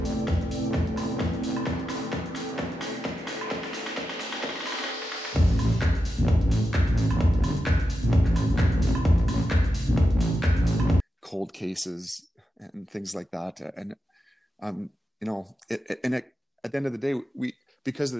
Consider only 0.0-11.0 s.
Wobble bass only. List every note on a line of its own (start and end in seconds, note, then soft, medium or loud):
0.05 0.16 G1 medium
0.64 0.85 A1 medium
0.87 1.08 A1 loud
1.10 1.42 A1 loud
1.44 1.55 A1 loud
1.67 2.01 A1 medium
2.49 2.70 A1 loud
2.72 2.93 A1 loud
3.18 3.39 A1 loud
3.41 3.73 A1 loud
3.74 3.85 G1 medium
4.10 4.42 A1 loud
4.44 4.65 A1 medium
4.67 4.88 A1 loud
5.36 5.70 A1 loud
6.18 6.39 A1 loud
6.41 6.62 A1 loud
6.87 7.08 A1 medium
7.10 7.42 A1 medium
7.44 7.55 G1 medium
8.03 8.24 A1 loud
8.26 8.47 A1 loud
8.49 8.80 A1 loud
8.82 8.93 A1 loud
9.05 9.39 A1 loud
9.87 10.08 A1 loud
10.11 10.31 A1 loud
10.57 10.78 A1 loud
10.80 11.00 A1 medium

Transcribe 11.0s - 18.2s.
cold cases and things like that. And um, you know, it, and it, at the end of the day, we because of